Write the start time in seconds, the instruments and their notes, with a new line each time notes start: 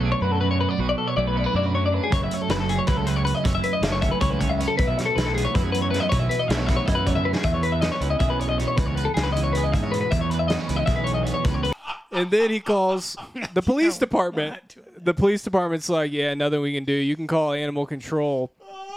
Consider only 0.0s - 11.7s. Already playing: fingered electric bass B1, clean electric guitar B2 F#3 A3 F#4
0.03 clean electric guitar D4 G#4
0.12 clean electric guitar C#5
0.21 fingered electric bass F#2, clean electric guitar F#4 B4
0.32 clean electric guitar A4
0.41 clean electric guitar F#2 B4
0.51 clean electric guitar C#5
0.61 clean electric guitar B3 B4
0.69 clean electric guitar D4 D5
0.78 fingered electric bass B1, clean electric guitar B2 F#4 B4
0.89 clean electric guitar D5
0.98 clean electric guitar A4
1.08 clean electric guitar C#5
1.16 fingered electric bass B1, clean electric guitar F#3 A3 D5
1.27 clean electric guitar B4
1.36 clean electric guitar B3 D5
1.44 clean electric guitar D4 B4
1.54 fingered electric bass F#2, clean electric guitar E4 D5
1.63 clean electric guitar F#4 B4
1.74 clean electric guitar F#2 C#5
1.86 clean electric guitar D5
1.92 clean electric guitar D4 B4
2.03 clean electric guitar G#4
2.10 fingered electric bass F#1, clean electric guitar F#2 E4 C#5, kick, closed hi-hat
2.24 clean electric guitar E5
2.31 clean electric guitar C#5, closed hi-hat
2.42 clean electric guitar A4
2.48 fingered electric bass F#1, clean electric guitar F#3 A3 B4, snare, closed hi-hat
2.60 clean electric guitar A4
2.69 clean electric guitar C#4 G#4, closed hi-hat
2.79 clean electric guitar C#5
2.87 fingered electric bass C#2, clean electric guitar E4 B4, kick, snare, closed hi-hat
2.97 clean electric guitar A4
3.05 clean electric guitar C#3 B4, closed hi-hat
3.16 clean electric guitar C#5
3.25 clean electric guitar C#4 B4, closed hi-hat
3.35 clean electric guitar D#5
3.43 fingered electric bass F#1, clean electric guitar F#2 E4 C#5, kick, closed hi-hat
3.55 clean electric guitar E5
3.63 clean electric guitar B4, closed hi-hat
3.73 clean electric guitar D#5
3.81 fingered electric bass F#1, clean electric guitar F#3 A3 E5, snare, closed hi-hat
3.92 clean electric guitar C#5
4.01 clean electric guitar C#4 E5, kick, closed hi-hat
4.11 clean electric guitar B4
4.21 fingered electric bass C#2, clean electric guitar E4 C#5, kick, closed hi-hat
4.30 clean electric guitar B4
4.39 clean electric guitar C#3 C#5, kick, closed hi-hat
4.49 clean electric guitar E5
4.59 clean electric guitar B3 C#5, closed hi-hat
4.68 clean electric guitar C#4 A4
4.77 fingered electric bass B1, clean electric guitar B2 E4 B4, kick, closed hi-hat
4.87 clean electric guitar E5
4.98 clean electric guitar C#5, snare, closed hi-hat
5.06 clean electric guitar A4
5.16 fingered electric bass B1, clean electric guitar E3 A3 B4, snare, closed hi-hat
5.25 clean electric guitar A4
5.35 clean electric guitar B3 G#4, closed hi-hat
5.45 clean electric guitar C#5
5.54 fingered electric bass F#2, clean electric guitar E4 B4, kick, closed hi-hat
5.64 clean electric guitar G#4
5.72 clean electric guitar F#2 B4, closed hi-hat
5.82 clean electric guitar C#5
5.91 clean electric guitar B3 B4, closed hi-hat
5.95 snare
6.00 clean electric guitar D#5
6.09 fingered electric bass B1, clean electric guitar B2 E4 C#5, kick, closed hi-hat
6.19 clean electric guitar E5
6.29 clean electric guitar B4, closed hi-hat
6.39 clean electric guitar D#5
6.48 fingered electric bass B1, clean electric guitar E3 A3 E5, snare, closed hi-hat
6.57 clean electric guitar C#5
6.67 clean electric guitar B3 E5, kick, snare, closed hi-hat
6.77 clean electric guitar C#5
6.86 fingered electric bass F#2, clean electric guitar E4 D#5, kick, closed hi-hat
6.95 clean electric guitar B4
7.06 clean electric guitar F#2 C#5, kick, closed hi-hat
7.15 clean electric guitar E5, high tom
7.25 clean electric guitar B3 B4
7.34 clean electric guitar G#4, snare
7.43 fingered electric bass E2, clean electric guitar E2 E5, kick, closed hi-hat
7.54 clean electric guitar C#5
7.63 clean electric guitar B4, closed hi-hat
7.72 clean electric guitar E5
7.81 clean electric guitar C#4 D#5, snare, closed hi-hat
7.92 clean electric guitar C#5
8.00 fingered electric bass C#2, clean electric guitar E3 B4, closed hi-hat
8.10 clean electric guitar D#5
8.19 fingered electric bass B1, clean electric guitar G#4 E5, kick, closed hi-hat
8.30 clean electric guitar B4
8.40 clean electric guitar C#5, closed hi-hat
8.49 clean electric guitar D#5
8.58 clean electric guitar B2 C#5, closed hi-hat
8.68 clean electric guitar C#5
8.76 fingered electric bass C#2, clean electric guitar E2 B4, kick, closed hi-hat
8.86 clean electric guitar C#5
8.95 clean electric guitar B4, closed hi-hat
9.05 clean electric guitar A4
9.14 fingered electric bass C#2, clean electric guitar C#4 G#4, snare, closed hi-hat
9.23 clean electric guitar B4
9.32 clean electric guitar E3 D#5, closed hi-hat
9.43 clean electric guitar C#5
9.53 clean electric guitar B4, closed hi-hat
9.57 clean electric guitar G#4
9.63 clean electric guitar D#5
9.72 fingered electric bass G#2, clean electric guitar E5, kick, closed hi-hat
9.83 clean electric guitar C#5
9.92 clean electric guitar B2 B4, closed hi-hat
10.01 clean electric guitar B4
10.11 fingered electric bass E2, clean electric guitar E2 E5, kick, closed hi-hat
10.21 clean electric guitar C#5
10.30 clean electric guitar B4, closed hi-hat
10.34 clean electric guitar B4
10.39 clean electric guitar E5
10.48 clean electric guitar B3 D#5, snare, closed hi-hat
10.58 clean electric guitar C#4 C#5
10.68 fingered electric bass C#2, clean electric guitar E3 B4, closed hi-hat
10.76 clean electric guitar D#5
10.86 fingered electric bass B1, clean electric guitar E5, kick, snare, closed hi-hat
10.90 clean electric guitar G#4
10.96 clean electric guitar B4
11.04 clean electric guitar C#5, closed hi-hat
11.14 clean electric guitar D#5
11.23 clean electric guitar B2 C#5, closed hi-hat
11.34 clean electric guitar C#5
11.44 fingered electric bass C#2, clean electric guitar E2 B4, kick, closed hi-hat
11.54 clean electric guitar C#5
11.63 clean electric guitar B4, closed hi-hat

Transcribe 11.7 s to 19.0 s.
And then he calls the police department. The police department's like, yeah, nothing we can do. You can call animal control.